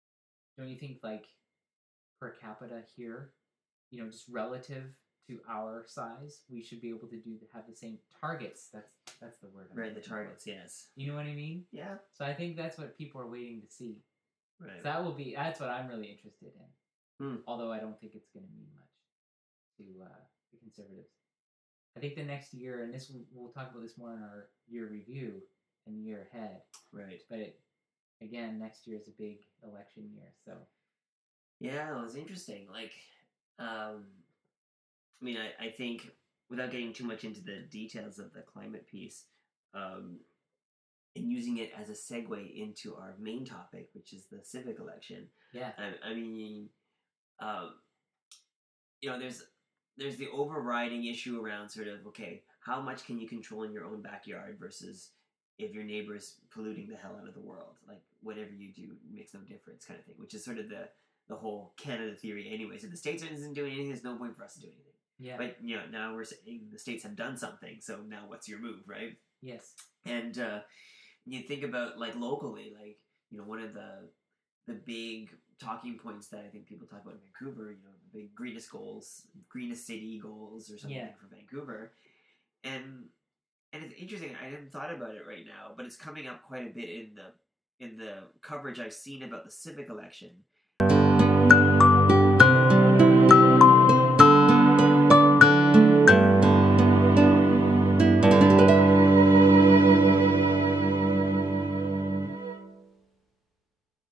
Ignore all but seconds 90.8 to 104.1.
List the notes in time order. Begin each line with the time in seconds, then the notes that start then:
Already playing: G2 D3 B3 G6
90.90 D3
91.19 B3
91.50 D4 F#6
91.81 D6
92.09 G4
92.40 C3 E3 C4 F#6
92.70 G3
92.99 E4
93.29 G4 E6
93.61 C6
93.89 C5
94.18 D3 G3 B3 E6
94.48 B3
94.79 B4
95.10 D5 D6
95.41 D3 E3 F#3 D4 F#6
95.74 A3
96.08 G2 B3 G6
96.42 D3
96.79 B3
97.17 D4
98.00 E4
98.23 G2
98.31 D3
98.41 D4
98.47 G3 E4 G4 B4
98.59 B4
98.68 E5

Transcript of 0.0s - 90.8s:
don't you think like per capita here, you know, just relative to our size, we should be able to do have the same targets. That's that's the word. I'm Right, the looking for. targets. Yes. You know what I mean? Yeah. So I think that's what people are waiting to see. Right. So that will be that's what I'm really interested in. Hmm. Although I don't think it's going to mean much to uh, the conservatives. I think the next year, and this we'll talk about this more in our year review and year ahead. right. But it, again, next year is a big election year, so Yeah, it was interesting. Like, um, I mean, I, I think without getting too much into the details of the climate piece, um, and using it as a segue into our main topic, which is the civic election. yeah, I, I mean, um, you know, there's there's the overriding issue around sort of okay, how much can you control in your own backyard versus if your neighbor is polluting the hell out of the world, like whatever you do makes no difference, kind of thing. Which is sort of the the whole Canada theory, anyway. So the states isn't doing anything. There's no point for us to do anything. yeah, But you know, now we're saying the states have done something. So now what's your move, right? yes, And uh, you think about like locally, like you know, one of the the big talking points that I think people talk about in Vancouver, you know, the big greenest goals, greenest city goals, or something Yeah. for Vancouver, and and it's interesting. I hadn't thought about it right now, but it's coming up quite a bit in the in the coverage I've seen about the civic election.